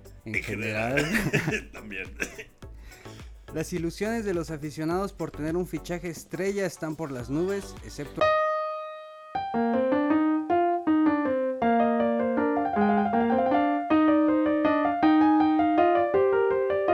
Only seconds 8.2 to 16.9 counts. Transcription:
8.21 D#5
9.35 G5
9.54 A#3
9.74 C4
9.92 D4
10.10 D#4
10.50 F4
10.87 D#4
11.06 D4
11.25 C4
11.62 A#3 F5
11.80 D#5
12.00 D5
12.19 C5
12.37 D4 A#4
12.56 F5
12.65 G5
12.73 G#3 F5
12.81 G5
12.89 F5
12.97 G5
13.05 F5
13.13 A#3 G5
13.20 F5
13.30 C4 G5
13.38 F5
13.46 G5
13.51 D4 F5
13.90 D#4 D#5
14.08 D5
14.28 C5
14.46 D5
14.65 D4 D#5
14.85 F5
15.03 D#4 G5
15.21 G#5
15.40 G5
15.59 F5
15.78 F4 D#5
15.95 D5
16.14 G4 C5
16.33 A#4
16.51 C5
16.70 D5
16.88 F4 D#5

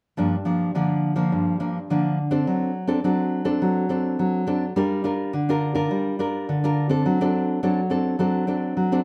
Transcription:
0.17 G2 F3 A#3 D4
0.45 F3 A#3 D4
0.75 D3 F3 A#3 D4
1.16 F3 A#3 D4
1.32 G2
1.60 F3 A#3 D4
1.90 D3 F3 A#3 D4
2.31 C4 D4 A4
2.47 F#3
2.87 C4 D4 A4
3.04 F#3 C4 D4 A4
3.45 C4 D4 A4
3.62 F#3
3.89 C4 D4 A4
4.19 F#3
4.47 C4 D4 A4
4.76 G3 D4 F4 A#4
5.04 D4 F4 A#4
5.33 D3
5.49 D4 F4 A#4
5.75 D4 F4 A#4
5.91 G3
6.19 D4 F4 A#4
6.49 D3
6.64 D4 F4 A#4
6.89 C4 D4 A4
7.06 F#3
7.21 C4 D4 A4
7.63 F#3 C4 D4 A4
7.90 C4 D4 A4
8.19 F#3 C4 D4 A4
8.47 C4 D4 A4
8.77 F#3
8.92 C4 D4 A4

